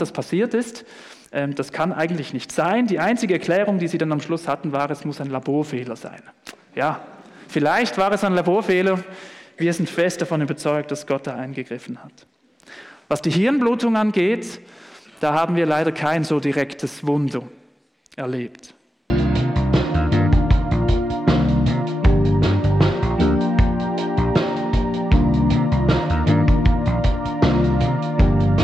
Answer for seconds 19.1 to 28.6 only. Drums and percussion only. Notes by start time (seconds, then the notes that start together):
19.18 closed hi-hat
19.35 closed hi-hat
19.55 closed hi-hat
19.73 snare, closed hi-hat
19.94 closed hi-hat
20.12 closed hi-hat
20.33 kick, closed hi-hat
20.51 kick, closed hi-hat
20.71 closed hi-hat
20.88 kick, closed hi-hat
21.10 closed hi-hat
21.27 snare, closed hi-hat
21.48 closed hi-hat
21.66 closed hi-hat
21.87 closed hi-hat
22.04 kick, closed hi-hat
22.25 closed hi-hat
22.42 snare, closed hi-hat
22.64 closed hi-hat
22.81 snare, closed hi-hat
23.02 closed hi-hat
23.20 closed hi-hat
23.40 closed hi-hat
23.59 kick, closed hi-hat
23.80 closed hi-hat
23.98 closed hi-hat
24.17 closed hi-hat
24.35 snare, closed hi-hat
24.56 closed hi-hat
24.73 kick, closed hi-hat
24.94 closed hi-hat
25.12 kick, closed hi-hat
25.33 closed hi-hat
25.50 closed hi-hat
25.72 closed hi-hat
25.89 snare, closed hi-hat
26.10 closed hi-hat
26.27 closed hi-hat
26.48 kick, closed hi-hat
26.65 kick, closed hi-hat
26.86 closed hi-hat
27.04 kick, closed hi-hat
27.25 closed hi-hat
27.42 snare, closed hi-hat
27.64 closed hi-hat
27.80 closed hi-hat
28.02 closed hi-hat
28.20 kick, closed hi-hat
28.40 closed hi-hat
28.58 snare, closed hi-hat